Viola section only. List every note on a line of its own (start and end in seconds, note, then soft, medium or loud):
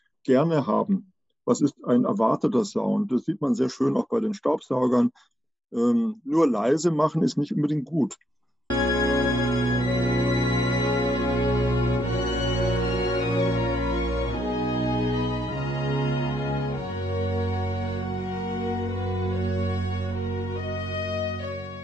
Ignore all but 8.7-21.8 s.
8.70 9.82 C#4 medium
8.70 9.81 F4 medium
9.86 12.03 C#4 medium
9.86 12.03 F4 medium
12.07 14.31 C#4 medium
12.07 13.58 F#4 medium
13.58 14.33 F4 medium
14.34 15.52 B3 medium
14.34 15.54 D#4 medium
15.54 16.75 B3 soft
15.54 16.77 F4 medium
16.77 21.63 A#3 soft
16.77 21.63 F#4 soft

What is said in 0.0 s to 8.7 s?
gerne haben? Was ist ein erwarteter Sound. Das sieht man sehr schön auch bei den Staubsaugern. Ähm, nur leise machen ist nicht unbedingt gut.